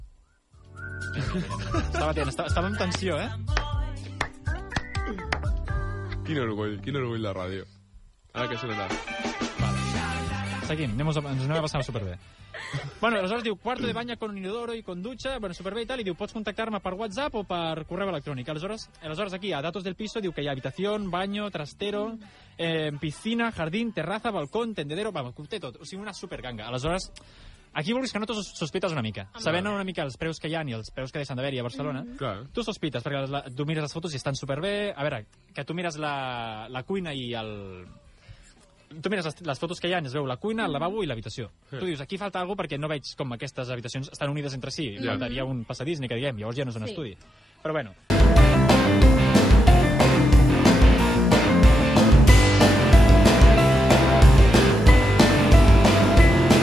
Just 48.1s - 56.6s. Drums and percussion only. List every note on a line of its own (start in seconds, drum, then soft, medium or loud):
48.20 kick medium
48.36 kick loud
48.36 open hi-hat medium
48.69 snare loud
48.69 open hi-hat medium
49.02 kick loud
49.02 open hi-hat medium
49.34 snare loud
49.34 open hi-hat medium
49.51 kick medium
49.67 kick loud
49.67 open hi-hat medium
49.99 snare loud
49.99 open hi-hat medium
50.32 kick loud
50.32 open hi-hat medium
50.65 snare loud
50.65 open hi-hat medium
50.82 kick loud
50.98 open hi-hat medium
51.31 snare loud
51.31 open hi-hat medium
51.63 kick loud
51.63 open hi-hat medium
51.96 snare loud
51.96 open hi-hat medium
52.12 kick medium
52.27 kick loud
52.27 crash loud
52.60 snare loud
52.60 open hi-hat medium
52.93 kick loud
52.93 open hi-hat medium
53.09 kick medium
53.25 snare loud
53.25 open hi-hat medium
53.41 kick loud
53.58 open hi-hat medium
53.90 snare loud
53.90 open hi-hat medium
54.22 kick loud
54.22 open hi-hat medium
54.38 kick medium
54.53 snare loud
54.53 open hi-hat medium
54.86 kick loud
54.86 open hi-hat medium
55.19 snare loud
55.19 open hi-hat medium
55.51 kick loud
55.51 open hi-hat medium
55.68 kick medium
55.84 snare loud
55.84 open hi-hat medium
56.17 kick loud
56.17 open hi-hat medium
56.50 snare loud
56.50 open hi-hat medium